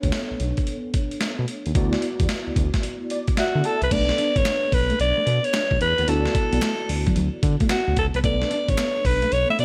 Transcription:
Already playing: B3 D4 A4 C#5
0.03 D2, kick, closed hi-hat
0.12 snare, closed hi-hat
0.31 B1
0.40 B1, closed hi-hat
0.57 kick, closed hi-hat
0.67 closed hi-hat
0.94 kick, closed hi-hat
1.11 closed hi-hat
1.21 snare, closed hi-hat
1.39 B2
1.48 closed hi-hat
1.66 D#2, closed hi-hat
1.75 D2 B3 E4 F#4 D5, kick, closed hi-hat
1.93 snare
2.02 closed hi-hat
2.20 E2, kick, closed hi-hat
2.29 snare, closed hi-hat
2.47 D2
2.56 D2, kick, closed hi-hat
2.74 kick, snare, closed hi-hat
2.83 closed hi-hat
3.10 D5, closed hi-hat
3.27 kick, closed hi-hat
3.37 F#4 E5, snare, closed hi-hat
3.55 D3
3.64 A4 A5, closed hi-hat
3.82 C2 B4, closed hi-hat
3.91 B1 A3 B3 D4 A4 B4 D5, kick, closed hi-hat, crash
4.09 snare
4.18 D4, closed hi-hat
4.36 A1 C#5, muted clean electric guitar stroke, kick, closed hi-hat
4.45 B3, snare, clap, closed hi-hat
4.72 B1 B4, muted clean electric guitar stroke, kick, open hi-hat
4.90 A3, closed hi-hat
4.99 B1 D5, muted clean electric guitar stroke, closed hi-hat
5.17 A3
5.26 B2 B3, closed hi-hat
5.44 C#5, closed hi-hat
5.53 D4, snare, clap, closed hi-hat
5.71 B1, kick
5.81 E2 B4, muted clean electric guitar stroke, closed hi-hat
5.98 D#2 B3, closed hi-hat
6.07 D2 B3 D4 E4 F#4 A4 D5, closed hi-hat
6.26 snare
6.35 muted clean electric guitar stroke, kick, closed hi-hat
6.52 B1 B3, closed hi-hat
6.62 A3, snare, clap, closed hi-hat
6.89 D2, muted clean electric guitar stroke, open hi-hat
7.06 F#3, kick, closed hi-hat
7.16 D2 F#3, closed hi-hat
7.43 D3, muted clean electric guitar stroke, kick, closed hi-hat
7.60 A3, kick, closed hi-hat
7.69 B3 F#4, snare, clap, closed hi-hat
7.88 D2
7.96 C#2 A4, muted clean electric guitar stroke, kick, closed hi-hat
8.14 C2 B3 B4, closed hi-hat
8.23 B1 A3 B3 D4 A4 B4 D5, kick, closed hi-hat
8.42 snare
8.51 D4, closed hi-hat
8.69 A1 C#5, muted clean electric guitar stroke, kick, closed hi-hat
8.78 B3, snare, clap, closed hi-hat
9.05 B1 B4, muted clean electric guitar stroke, kick, open hi-hat
9.22 A3, closed hi-hat
9.32 B1 C#5, muted clean electric guitar stroke, closed hi-hat
9.49 A3 E5
9.59 B2 B3 D5, closed hi-hat

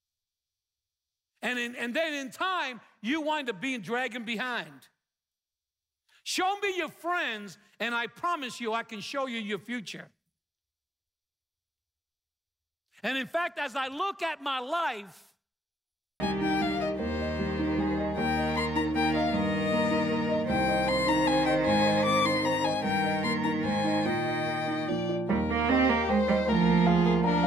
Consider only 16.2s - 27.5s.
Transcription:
Already playing: C2 D#3 G4 D#5
16.22 G3 G#5
16.41 D#4 G5
16.61 G3 F5
16.80 D#5
16.99 D#2 D#3 G4 C5
17.19 D#5
17.39 G3
17.59 D#4
17.78 G3 G#4
17.98 D#5
18.17 D#2 D#3 A#4 G5
18.37 D#5
18.56 A#3 C6
18.76 D#4 A#5
18.95 D#3 A#3 A#4 G5
19.14 D#5 F5
19.33 G2 D#3 A#4 D#5
19.53 D#5
19.72 A#3
19.91 D#4
20.10 A#3
20.29 D#5
20.49 C2 D#3 C5 G5
20.68 D#5
20.87 C4 C6
21.07 D#4 A#5
21.27 C4 G#5
21.46 D#5 G5
21.65 G#2 G#5
21.86 D#5
22.05 C4 D6
22.25 D#4 C6
22.44 C4 A#5
22.64 D#5 G#5
22.84 G2 D#3 A#4 G5
23.04 D#5
23.24 A#3 C6
23.44 D#4 A#5
23.64 G#2 C5 G#5
23.84 D#4 D#5
24.05 A#2 D#5 G5
24.26 D#5
24.47 A#3
24.68 D#4
24.88 A#2 F3 D5
25.09 F4 D5
25.29 D#2 G3 A#4
25.49 A#3
25.69 C4 G4 D#5
25.89 A#3 A#4
26.09 G#3 C5 G5
26.28 G3 D#5
26.48 D2 F3 A#4
26.67 A#3
26.86 F4 G#4 F5
27.05 G#4 A#4
27.24 D4 A#4 A#5
27.43 F5

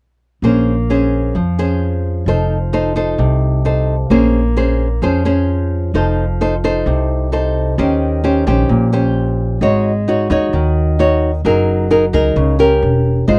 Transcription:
0.42 A#1 A#3 C#4 G#4 C5
0.90 C#4 G#4 C5
1.35 F2 F3
1.59 C#4 G#4 C5
2.26 F1 F3 D#4 A4 C5
2.73 D#4 A4 C5
2.96 D#4 A4 C5
3.18 C2 C3
3.65 D#4 A4 C5
4.10 A#1 A#3 C#4 G#4 C5
4.57 C#4 G#4 C5
5.02 F2 F3 C#4 G#4 C5
5.25 C#4 G#4 C5
5.94 F1 F3 D#4 A4 C5
6.41 D#4 A4 C5
6.64 D#4 A4 C5
6.86 C2 C3
7.32 D#4 A4 C5
7.78 D#2 D#3 C#4 G4 C5
8.24 C#4 G4 C5
8.47 A#1 C#4 G4 C5
8.69 A#1 A#2
8.93 C#4 G4 C5
9.61 G#1 G#3 D#4 F#4 C#5
10.08 D#4 F#4 C#5
10.30 D#2 D#4 F#4 C#5
10.53 D#2 D#3
10.99 D#4 F#4 C#5
11.45 F#1 F#3 D#4 G#4 A#4
11.90 D#4 G#4 A#4
12.13 C#2 D#4 G#4 A#4
12.36 C#2 C#3
12.59 C#4 G4 A#4
12.82 E1
13.28 G#1 G#3 D#4 F4 C5

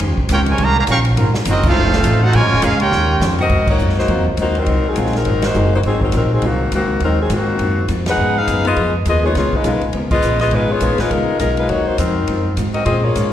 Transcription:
0.00 D#2 D#3 C#4 G4, kick
0.04 C5
0.11 C#2
0.18 A#1, kick
0.29 C#2 D#3 F3 A#3 C4 C#4 G4 A#4 C5 C#5 G5, kick, hi-hat pedal, ride
0.33 F4
0.46 G#3, ride
0.50 F4 A#4 C#5 G#5
0.58 C2 C#3 D#3 G3 A#3 C#4 G4 C5, kick, ride
0.63 G4 C#5 F5 A#5
0.77 C#3 G3 A#3 G4 C#5 F5 A#5
0.87 A#1 D#3 G3 A#3 C#4 G4 C5, kick, hi-hat pedal, ride
0.91 A#4 F5 G5 C#6
1.05 ride
1.16 G#1 G#2 F#3 C4 F4 A#4, kick, ride
1.34 muted upright bass stroke, snare
1.45 F#1 G#2 F#3 C4 D#4 F4, kick, hi-hat pedal, ride
1.50 C4 F#4 A#4 D#5
1.63 C#3 F3 A3 C4 D#4 F4, kick, crash
1.68 D#4 A4 C5 F5
1.75 F1 F3 C#4 D#4 A4
1.92 snare
2.04 A1 F3 C#4 D#4 A4, kick, hi-hat pedal, ride
2.23 D#4 F#4 A4 C5 F#5
2.33 A#1 A#2 C#3 F3 G#3 C#4 F4 A#4 C#5 G#5, kick, ride
2.38 F4
2.43 G#1
2.53 F1
2.62 C#2 A#2 G#3 C#4 F4 G#4 A#4 F5, kick, hi-hat pedal, ride
2.80 A#3 C#4 F4 G4 A#4 C#5 G5, ride
2.92 D#2 D#3 C#4 G4 C5, snare
3.20 F2 D#3 G3 C#4 F4 G4 C5, snare, hi-hat pedal
3.39 C4 F#4 A#4 D#5, floor tom
3.49 G#2 F#3 C4, kick, crash
3.54 F4
3.67 A#3 D#4 F#4 C#5, kick, crash
3.79 F#2 G#2 F#3 C4 F4, hi-hat pedal
3.89 snare
3.99 A#3 D#4 F#4 C5, snare
4.08 F2 G#2 F#3 A#3 C4 D#4 F4, kick, ride
4.18 D#2
4.28 C2
4.37 D#2 G#2 F#3 A#3 C4 D#4 F4 F#4 C5, kick, hi-hat pedal, ride
4.55 F#3 C4 D#4 A#4, ride
4.66 C2 G#2 F#3 C4, kick, ride
4.71 F4
4.87 F#3 C4 D#4 G#4
4.96 A#1 G#2 F#3 A#3 C4 D#4 F4, kick, hi-hat pedal, ride
5.06 snare
5.13 snare, ride
5.17 F#3 C4 D#4 A#4
5.25 G#1 G#2 F#3 C4, kick, ride
5.29 F4
5.42 F#4, snare, ride
5.46 A#3 D#4 C5
5.54 F#1 G#2 F#3 A#3 C4 D#4 F4 G#4, hi-hat pedal
5.75 A#3 D#4 F#4 C5
5.83 G#1 G#2 F#3 C4 D#4 F4 G#4, kick, ride
6.01 F#3 C4 D#4 A#4, kick
6.12 A#1 G#2 F#3 C4 D#4 F4 A#4, kick, hi-hat pedal, ride
6.16 C4
6.33 F#3 C4 D#4 G#4
6.42 C2 G#2 D#3 F#3 A#3 C4 D#4 F4 F#4, kick, ride
6.46 F4
6.72 C#2 G#2 D#3 F#3 A#3 C4 F4 F#4, kick, hi-hat pedal, ride
7.00 D#2 G#2 F#3 C4 F4, kick, ride
7.04 F#3 C4 D#4 A#4
7.21 F#3 C4 D#4 G#4
7.29 G#2 D#3 F#3 A#3 C4 F4 F#4, kick, hi-hat pedal, ride
7.59 F#2 G#2 F#3 C4 F4, kick, ride
7.88 F2 G#2 F#3 C4 F4, kick, hi-hat pedal, ride
8.06 D#4 G#4 B4 F#5, snare, ride
8.17 G#2 C#3 B3 F4
8.21 A#4
8.38 D#4 G#4 B4 F5
8.47 F#2 C#3 B3 F4 A#4, kick, hi-hat pedal, ride
8.64 G#3 A#3 B3 D#4 F4 G#4 D#5, ride
8.76 F2 C#3 B3 F4, kick, ride
8.81 A#4
9.05 D#2 C#3 B3 F4 G#4 A#4 D#5, kick, hi-hat pedal, ride
9.23 G#3 A#3 B3 D#4 F4 G#4 C#5
9.35 C#2 C#3 B3 F4 G#4 C#5, kick, snare, ride
9.39 A#4
9.52 G#3 D#4 F4 B4, muted upright bass stroke, kick
9.64 B1 C#3 G#3 A#3 B3 D#4 F4 A#4, kick, hi-hat pedal, ride
9.81 muted upright bass stroke, ride
9.93 C#2 C#3 B3 F4, kick, ride
9.97 A#4
10.11 B3 F4 G#4 D#5, kick, crash
10.22 A#1 C#3 B3 F4 A#4, hi-hat pedal
10.39 B3 F4 G#4 D#5, snare, ride
10.51 G#1 C#3 G#3 B3 D#4 F4 B4, kick, ride
10.55 A#4
10.71 B3 F4 G#4 C#5
10.80 A#1 C#3 G#3 A#3 B3 D#4 F4 A#4, kick, hi-hat pedal, ride
10.91 G#1
10.98 F1 G#3 D#4 F4 B4, snare, ride
11.10 C#2 C#3 G#3 B3 D#4 F4 A#4, kick, ride
11.28 muted upright bass stroke
11.39 B1 C#3 G#3 B3 D#4 F4 A#4, kick, hi-hat pedal, ride
11.57 G#3 D#4 F4 B4, ride
11.69 D#2 G#2 F#3 A#3 C4 D#4 F4 F#4 C#5, kick, ride
11.87 A#3 D#4 F#4 C5, muted upright bass stroke
11.98 F2 G#2 F#3 C4 D#4 F4 A#4, kick, hi-hat pedal, ride
12.27 F#2 G#2 F#3 C4 F4, kick, ride
12.57 G#2 F#3 C4 F4, kick, hi-hat pedal, ride
12.73 C4 F#4 A#4 D#5, ride
12.86 A#2 G#3 C4 C#4 F4 G#4 D#5, kick, ride
12.90 F4
13.03 A#3 F4 G#4 C#5
13.15 G#2 A#2 G#3 C#4 F4, kick, hi-hat pedal, ride

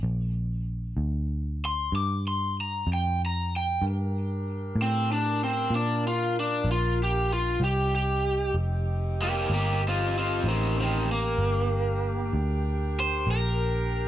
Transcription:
0.03 A#1
0.97 D2
1.65 C6
1.92 G2 D6
2.28 C6
2.61 A#5
2.87 F2
2.93 G5
3.26 A#5
3.56 G5
3.82 G2 D4 G4 A#4
4.76 A2
4.82 C4
5.12 D4
5.44 C4
5.70 A#2 F4
5.75 D4
6.08 F4
6.40 D4
6.65 A#1
6.71 F4
7.04 G4
7.33 F4
7.60 C2 C4 D#4 G4
7.95 G4
8.54 F1
9.22 A#3 G4
9.50 G1 A#3
9.54 G4
9.88 C4 F4
10.18 C4 F4
10.44 A1
10.48 D#3 C4
10.80 D#3 C4
11.12 A#3
11.38 G1 D4 A#4
12.33 D2
13.00 C5
13.27 A#1
13.31 A#4

